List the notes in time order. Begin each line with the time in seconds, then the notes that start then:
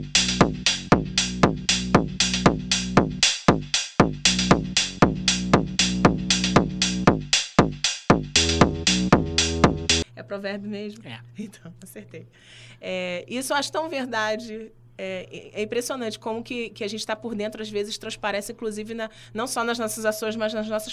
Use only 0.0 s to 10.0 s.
0.15 B1, open hi-hat
0.28 open hi-hat
0.41 kick
0.66 F#1, open hi-hat
0.92 B1, kick
1.18 open hi-hat
1.43 kick
1.69 B1, open hi-hat
1.95 kick
2.20 B1, open hi-hat
2.34 open hi-hat
2.46 kick
2.71 open hi-hat
2.97 kick
3.23 open hi-hat
3.48 kick
3.74 open hi-hat
4.00 kick
4.25 B1, open hi-hat
4.39 open hi-hat
4.51 kick
4.77 F#1, open hi-hat
5.02 B1, kick
5.28 open hi-hat
5.54 kick
5.79 B1, open hi-hat
6.05 B1, kick
6.30 open hi-hat
6.44 open hi-hat
6.56 kick
6.82 open hi-hat
7.07 kick
7.33 open hi-hat
7.59 kick
7.84 open hi-hat
8.10 kick
8.36 E2, open hi-hat
8.49 open hi-hat
8.61 kick
8.87 B1, open hi-hat
9.12 E2, kick
9.38 open hi-hat
9.64 kick
9.89 E2, open hi-hat